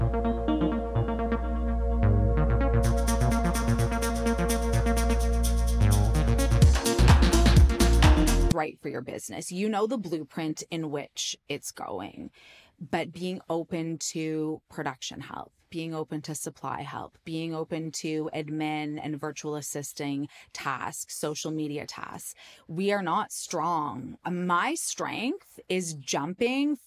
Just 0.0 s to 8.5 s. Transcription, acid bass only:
0, 0, Header, 1, 2, 480
1, 0, Start_track
1, 0, Key_signature, -5, "minor"
1, 0, Tempo, 472441
1, 967, Time_signature, 4, 2, 24, 8
1, 8655, End_track
2, 0, Start_track
2, 0, Title_t, "Acid bass"
2, 0, Program_c, 0, 38
2, 7, Note_on_c, 0, 46, 76
2, 78, Note_off_c, 0, 46, 0
2, 137, Note_on_c, 0, 58, 78
2, 198, Note_off_c, 0, 58, 0
2, 248, Note_on_c, 0, 58, 69
2, 319, Note_off_c, 0, 58, 0
2, 488, Note_on_c, 0, 58, 77
2, 559, Note_off_c, 0, 58, 0
2, 618, Note_on_c, 0, 53, 77
2, 678, Note_off_c, 0, 53, 0
2, 728, Note_on_c, 0, 58, 71
2, 799, Note_off_c, 0, 58, 0
2, 967, Note_on_c, 0, 46, 77
2, 1039, Note_off_c, 0, 46, 0
2, 1097, Note_on_c, 0, 58, 68
2, 1158, Note_off_c, 0, 58, 0
2, 1207, Note_on_c, 0, 58, 70
2, 1279, Note_off_c, 0, 58, 0
2, 1338, Note_on_c, 0, 58, 97
2, 1374, Note_off_c, 0, 58, 0
2, 2058, Note_on_c, 0, 44, 96
2, 2297, Note_on_c, 0, 46, 72
2, 2312, Note_off_c, 0, 44, 0
2, 2357, Note_off_c, 0, 46, 0
2, 2407, Note_on_c, 0, 51, 83
2, 2478, Note_off_c, 0, 51, 0
2, 2537, Note_on_c, 0, 46, 74
2, 2597, Note_off_c, 0, 46, 0
2, 2647, Note_on_c, 0, 61, 76
2, 2718, Note_off_c, 0, 61, 0
2, 2777, Note_on_c, 0, 46, 69
2, 2837, Note_off_c, 0, 46, 0
2, 2887, Note_on_c, 0, 46, 81
2, 2958, Note_off_c, 0, 46, 0
2, 3127, Note_on_c, 0, 58, 71
2, 3199, Note_off_c, 0, 58, 0
2, 3257, Note_on_c, 0, 47, 72
2, 3348, Note_off_c, 0, 47, 0
2, 3367, Note_on_c, 0, 58, 79
2, 3438, Note_off_c, 0, 58, 0
2, 3497, Note_on_c, 0, 53, 72
2, 3557, Note_off_c, 0, 53, 0
2, 3607, Note_on_c, 0, 58, 75
2, 3678, Note_off_c, 0, 58, 0
2, 3737, Note_on_c, 0, 46, 79
2, 3797, Note_off_c, 0, 46, 0
2, 3847, Note_on_c, 0, 46, 84
2, 3919, Note_off_c, 0, 46, 0
2, 3977, Note_on_c, 0, 58, 73
2, 4037, Note_off_c, 0, 58, 0
2, 4087, Note_on_c, 0, 58, 73
2, 4158, Note_off_c, 0, 58, 0
2, 4326, Note_on_c, 0, 58, 77
2, 4398, Note_off_c, 0, 58, 0
2, 4457, Note_on_c, 0, 53, 74
2, 4517, Note_off_c, 0, 53, 0
2, 4566, Note_on_c, 0, 58, 73
2, 4638, Note_off_c, 0, 58, 0
2, 4806, Note_on_c, 0, 46, 84
2, 4878, Note_off_c, 0, 46, 0
2, 4937, Note_on_c, 0, 58, 65
2, 4997, Note_off_c, 0, 58, 0
2, 5046, Note_on_c, 0, 58, 70
2, 5118, Note_off_c, 0, 58, 0
2, 5176, Note_on_c, 0, 58, 98
2, 5213, Note_off_c, 0, 58, 0
2, 5896, Note_on_c, 0, 44, 96
2, 6137, Note_on_c, 0, 46, 72
2, 6152, Note_off_c, 0, 44, 0
2, 6197, Note_off_c, 0, 46, 0
2, 6246, Note_on_c, 0, 51, 80
2, 6318, Note_off_c, 0, 51, 0
2, 6377, Note_on_c, 0, 46, 81
2, 6437, Note_off_c, 0, 46, 0
2, 6486, Note_on_c, 0, 61, 72
2, 6558, Note_off_c, 0, 61, 0
2, 6617, Note_on_c, 0, 46, 69
2, 6677, Note_off_c, 0, 46, 0
2, 6727, Note_on_c, 0, 46, 80
2, 6798, Note_off_c, 0, 46, 0
2, 6967, Note_on_c, 0, 58, 75
2, 7039, Note_off_c, 0, 58, 0
2, 7097, Note_on_c, 0, 47, 73
2, 7188, Note_off_c, 0, 47, 0
2, 7208, Note_on_c, 0, 58, 80
2, 7279, Note_off_c, 0, 58, 0
2, 7337, Note_on_c, 0, 53, 75
2, 7397, Note_off_c, 0, 53, 0
2, 7447, Note_on_c, 0, 58, 76
2, 7518, Note_off_c, 0, 58, 0
2, 7577, Note_on_c, 0, 46, 79
2, 7638, Note_off_c, 0, 46, 0
2, 7687, Note_on_c, 0, 46, 83
2, 7759, Note_off_c, 0, 46, 0
2, 7817, Note_on_c, 0, 58, 81
2, 7877, Note_off_c, 0, 58, 0
2, 7927, Note_on_c, 0, 58, 75
2, 7999, Note_off_c, 0, 58, 0
2, 8167, Note_on_c, 0, 58, 83
2, 8239, Note_off_c, 0, 58, 0
2, 8297, Note_on_c, 0, 53, 81
2, 8357, Note_off_c, 0, 53, 0
2, 8407, Note_on_c, 0, 58, 81
2, 8479, Note_off_c, 0, 58, 0
2, 8655, End_track
0, 0, End_of_file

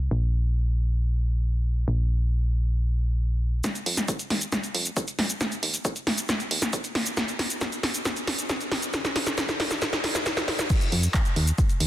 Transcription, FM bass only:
0, 0, Header, 1, 2, 480
1, 0, Start_track
1, 0, Tempo, 441176
1, 123, Time_signature, 4, 2, 24, 8
1, 12909, End_track
2, 0, Start_track
2, 0, Title_t, "FM bass"
2, 0, Program_c, 0, 39
2, 123, Note_on_c, 0, 34, 93
2, 2019, Note_off_c, 0, 34, 0
2, 2043, Note_on_c, 0, 34, 87
2, 3939, Note_off_c, 0, 34, 0
2, 4203, Note_on_c, 0, 41, 94
2, 4375, Note_off_c, 0, 41, 0
2, 4683, Note_on_c, 0, 39, 97
2, 4855, Note_off_c, 0, 39, 0
2, 5163, Note_on_c, 0, 41, 99
2, 5335, Note_off_c, 0, 41, 0
2, 5643, Note_on_c, 0, 41, 90
2, 5815, Note_off_c, 0, 41, 0
2, 6123, Note_on_c, 0, 39, 99
2, 6295, Note_off_c, 0, 39, 0
2, 6603, Note_on_c, 0, 34, 95
2, 6776, Note_off_c, 0, 34, 0
2, 7083, Note_on_c, 0, 39, 104
2, 7255, Note_off_c, 0, 39, 0
2, 7563, Note_on_c, 0, 39, 89
2, 7735, Note_off_c, 0, 39, 0
2, 8043, Note_on_c, 0, 34, 97
2, 8215, Note_off_c, 0, 34, 0
2, 8523, Note_on_c, 0, 32, 103
2, 8695, Note_off_c, 0, 32, 0
2, 9002, Note_on_c, 0, 34, 101
2, 9175, Note_off_c, 0, 34, 0
2, 9482, Note_on_c, 0, 34, 94
2, 9655, Note_off_c, 0, 34, 0
2, 9963, Note_on_c, 0, 41, 98
2, 10135, Note_off_c, 0, 41, 0
2, 10442, Note_on_c, 0, 39, 97
2, 10615, Note_off_c, 0, 39, 0
2, 10923, Note_on_c, 0, 39, 89
2, 11095, Note_off_c, 0, 39, 0
2, 11403, Note_on_c, 0, 41, 94
2, 11575, Note_off_c, 0, 41, 0
2, 11883, Note_on_c, 0, 41, 102
2, 12055, Note_off_c, 0, 41, 0
2, 12363, Note_on_c, 0, 39, 102
2, 12535, Note_off_c, 0, 39, 0
2, 12842, Note_on_c, 0, 39, 91
2, 12909, Note_off_c, 0, 39, 0
2, 12909, End_track
0, 0, End_of_file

